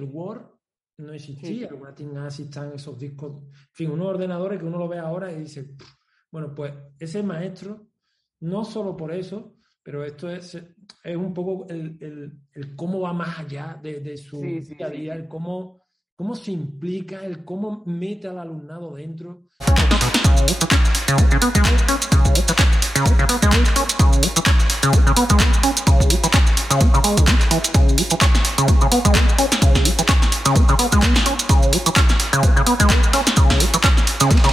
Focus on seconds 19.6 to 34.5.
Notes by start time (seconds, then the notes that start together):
19.67 C#4, kick, closed hi-hat
19.77 C#3, kick, clap, closed hi-hat, ride
19.91 G#3, snare
20.01 B2, snare, open hi-hat, ride
20.14 snare, closed hi-hat, ride
20.24 C#3, kick, closed hi-hat, ride, maracas
20.37 maracas
20.48 G#3, open hi-hat, ride
20.61 E3, closed hi-hat, maracas
20.71 C#4, kick, snare, clap, closed hi-hat, ride, maracas
20.85 snare, maracas
20.95 snare, open hi-hat, ride
21.08 C#3, closed hi-hat, maracas
21.18 C#4, kick, closed hi-hat, ride, maracas
21.31 C#3, maracas
21.42 B3, open hi-hat, ride
21.55 G#3, kick, closed hi-hat, maracas
21.65 B3, kick, snare, clap, closed hi-hat, ride, maracas
21.78 maracas
21.88 C#4, open hi-hat, ride
22.02 closed hi-hat, maracas
22.12 C#3, kick, closed hi-hat, ride, maracas
22.25 kick, maracas
22.35 G#3, open hi-hat, ride
22.48 E3, snare, closed hi-hat, maracas
22.59 C#4, kick, snare, clap, closed hi-hat, ride, maracas
22.72 snare, maracas
22.82 open hi-hat, ride
22.95 C#3, snare, closed hi-hat, maracas
23.06 C#4, kick, closed hi-hat, ride, maracas
23.19 C#3, maracas
23.29 B3, open hi-hat, ride
23.42 G#3, kick, closed hi-hat, maracas
23.52 B3, kick, snare, clap, closed hi-hat, ride, maracas
23.65 clap, ride, maracas
23.76 C#4, open hi-hat, ride
23.89 closed hi-hat, ride, maracas
23.99 C#3, kick, closed hi-hat, ride, maracas
24.13 maracas
24.23 G#3, open hi-hat, ride
24.36 E3, closed hi-hat, maracas
24.46 C#4, kick, snare, clap, closed hi-hat, ride, maracas
24.60 snare, maracas
24.70 snare, open hi-hat, ride
24.83 C#3, closed hi-hat, maracas
24.93 C#4, kick, closed hi-hat, ride, maracas
25.06 C#3, maracas
25.16 B3, open hi-hat, ride
25.30 G#3, kick, closed hi-hat, maracas
25.40 B3, kick, snare, clap, closed hi-hat, ride, maracas
25.53 maracas
25.63 C#4, open hi-hat, ride
25.77 closed hi-hat, maracas
25.87 C#3, kick, closed hi-hat, ride, maracas
26.00 kick, maracas
26.10 G#3, open hi-hat, ride
26.24 E3, snare, closed hi-hat, maracas
26.33 C#4, kick, snare, clap, closed hi-hat, ride, maracas
26.47 snare, maracas
26.57 open hi-hat, ride
26.70 C#3, snare, closed hi-hat, maracas
26.81 C#4, kick, closed hi-hat, ride, maracas
26.94 C#3, maracas
27.04 G#3, open hi-hat, ride
27.17 C#3, kick, closed hi-hat, maracas
27.27 C#4, kick, snare, clap, closed hi-hat, ride, maracas
27.41 clap, ride, maracas
27.51 E3, open hi-hat, ride
27.64 closed hi-hat, ride, maracas
27.74 C#3, kick, closed hi-hat, ride, maracas
27.89 maracas
27.98 G#3, open hi-hat, ride
28.10 E3, closed hi-hat, maracas
28.21 C#4, kick, snare, clap, closed hi-hat, ride, maracas
28.35 snare, maracas
28.45 snare, open hi-hat, ride
28.58 C#3, closed hi-hat, maracas
28.68 C#4, kick, closed hi-hat, ride, maracas
28.81 C#3, maracas
28.91 B3, open hi-hat, ride
29.05 G#3, kick, closed hi-hat, maracas
29.15 B3, kick, snare, clap, closed hi-hat, ride, maracas
29.29 maracas
29.38 C#4, open hi-hat, ride
29.52 snare, closed hi-hat, maracas
29.62 C#3, kick, closed hi-hat, ride, maracas
29.75 kick, snare, maracas
29.85 G#3, open hi-hat, ride
29.99 E3, snare, closed hi-hat, maracas
30.09 C#4, kick, snare, clap, closed hi-hat, ride, maracas
30.22 snare, maracas
30.32 open hi-hat, ride
30.45 C#3, snare, closed hi-hat, maracas
30.56 C#4, kick, closed hi-hat, ride, maracas
30.68 C#3, maracas
30.79 B3, open hi-hat, ride
30.92 G#3, kick, closed hi-hat, maracas
31.02 B3, kick, snare, clap, closed hi-hat, ride, maracas
31.16 snare, clap, ride, maracas
31.26 C#4, open hi-hat, ride
31.39 closed hi-hat, ride, maracas
31.49 C#3, kick, closed hi-hat, ride, maracas
31.63 maracas
31.73 G#3, open hi-hat, ride
31.86 E3, closed hi-hat, maracas
31.96 C#4, kick, snare, clap, closed hi-hat, ride, maracas
32.09 snare, maracas
32.20 snare, open hi-hat, ride
32.33 C#3, closed hi-hat, maracas
32.43 C#4, kick, closed hi-hat, ride, maracas
32.56 C#3, maracas
32.66 B3, open hi-hat, ride
32.80 G#3, kick, closed hi-hat, maracas
32.90 B3, kick, snare, clap, closed hi-hat, ride, maracas
33.03 maracas
33.13 C#4, snare, open hi-hat, ride
33.27 snare, closed hi-hat, maracas
33.36 C#3, kick, closed hi-hat, ride, maracas
33.50 kick, snare, ride, maracas
33.60 G#3, snare, open hi-hat
33.74 E3, closed hi-hat, ride, maracas
33.84 C#4, kick, snare, clap, closed hi-hat, ride, maracas
33.97 snare, maracas
34.07 open hi-hat, ride
34.20 C#3, snare, closed hi-hat, maracas
34.31 C#4, kick, snare, closed hi-hat, ride, maracas
34.37 snare, ride
34.44 C#3, snare, ride, maracas
34.49 snare, ride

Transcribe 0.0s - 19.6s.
el Word no existía, el Writing Assistant, esos discos, en fin, unos ordenadores que uno lo ve ahora y dice, bueno, pues ese maestro, no solo por eso, pero esto es, es un poco el, cómo va más allá de, su día a día, el cómo, cómo se implica, el cómo mete al alumnado dentro.